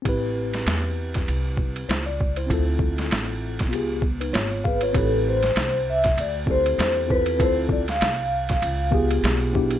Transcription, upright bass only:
X:1
M:4/4
L:1/8
Q:"Swing 16ths" 1/4=98
K:Am
V:1 name="Upright bass" clef=bass
A,,,2 E,,2 C,,2 ^C,,2 | D,,2 A,,,2 ^C,,2 ^G,,,2 | A,,,2 C,,2 D,,2 E,,2 | D,,2 C,,2 ^C,,2 B,,,2 |]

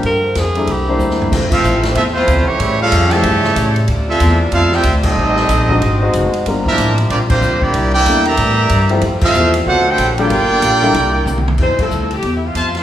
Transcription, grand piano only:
X:1
M:4/4
L:1/8
Q:"Swing" 1/4=187
K:F
V:1 name="Grand piano"
z3 [G,B,DEA] z [G,B,DEc]3 | [F,A,CFG]4- [F,A,CFG] z3 | z3 [F,A,^CEG] z4 | z8 |
z3 [_A,CD_E_G] z [A,CEG]3 | [G,B,DFB]4- [G,B,DFB] z3 | z2 [G,B,DEA] z4 [F,A,CEG] | z2 [F,A,CEG] z4 [G,B,DFA] |
z3 [G,B,DEA] z4 | [_G,=B,_E=E_A] [=G,CEF=A]2 z4 z |]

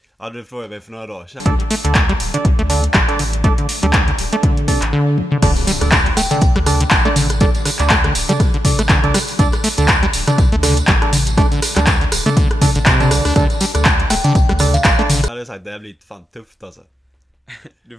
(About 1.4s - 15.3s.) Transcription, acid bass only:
X:1
M:4/4
L:1/16
Q:"Swing 16ths" 1/4=121
K:Cdor
V:1 name="Acid bass" clef=bass
D, z A, D, z G, z D, z A, D, z G, z D, z | A, D, z G, z D, z A, D,2 C, z D,2 D,, D, | D, z G, z D, z A, D, z G, z D, z A, D, z | G, z D, z A, D, z G, z D, z A, D, z G, z |
D, z A, D, z G, z D, z A, D, z G, z D, z | A, D, z G, z D, z A, D, z D, D, C,2 D, D | D, z G, z D, z A, D, z G, z D, z A, D, z |]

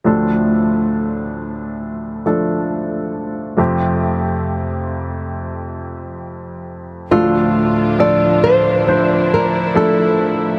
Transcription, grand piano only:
X:1
M:4/4
L:1/8
Q:1/4=68
K:Dm
V:1 name="Grand piano"
[F,A,DA]4- [F,A,DA] [F,A,DA]3 | [F,A,CG]8 | [F,A,DA]2 [F,A,DA]2 [F,Dc]2 [F,A,DA]2 |]
V:2 name="Grand piano" clef=bass
[D,,A,,]8 | [F,,C,]8 | [D,,A,,]8 |]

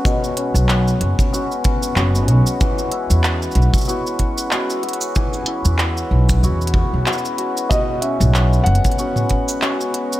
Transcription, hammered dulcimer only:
X:1
M:4/4
L:1/8
Q:"Swing 16ths" 1/4=94
K:E
V:1 name="Hammered dulcimer"
[B,,B,CF] C3 [B,CF]2 [B,CF] F | E, E3 [B,EF]2 [B,EF] F | E, E3 [B,EF]2 [B,EF] F | B,, C3 [B,CF]2 [B,CF] F |]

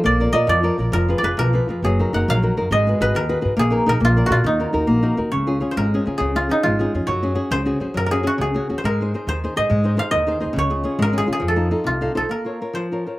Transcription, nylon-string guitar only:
X:1
M:6/8
L:1/8
Q:3/8=137
K:Ebm
V:1 name="Nylon-string guitar"
B, [FB=d] [FBd] F, [FBd] [FBd] | F, [FAc] [FAc] F, [FAc] [FAc] | G, [EGB] [EGB] G, [EGB] [EGB] | A, [GAc] [GAc] E, [GAc] [GAc] |
B, [EAB] [EAB] B, [AB=d] [ABd] | E, [EGB] [EGB] B, [EGB] [EGB] | [K:Db] D, [DFA] [DFA] A, [DFA] [DFA] | D, [DFA] [DFA] A, [DFA] [DFA] |
G, [DGA] [DGA] D, [DGA] [DGA] | G, [DGA] [DGA] D, [DGA] [DGA] | A, [EAc] [EAc] E, [EAc] [EAc] | A, [EAc] [EAc] E, [EAc] [EAc] |
D, [DFA] [DFA] A, [DFA] [DFA] | F, [EF=A] [EFA] C, [EFAf] [EFAc] | [K:Bbm] B, [FBd] [FBd] F, [FBd] [FBd] |]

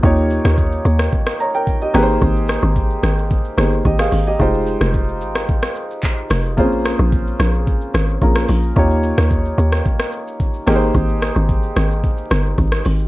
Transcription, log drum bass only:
X:1
M:4/4
L:1/16
Q:1/4=110
K:Ab
V:1 name="Log drum bass" clef=bass
E,,3 E,,3 E,,2 z6 A,,,2 | A,,,3 A,,,3 A,,,3 z G,,,2 A,,,2 A,,,2 | F,,,3 F,,,3 A,,,2 z6 F,,,2 | B,,,3 B,,,3 B,,,3 z A,,,2 B,,,2 B,,,2 |
E,,3 E,,3 E,,2 z6 A,,,2 | A,,,3 A,,,3 A,,,3 z G,,,2 A,,,2 A,,,2 |]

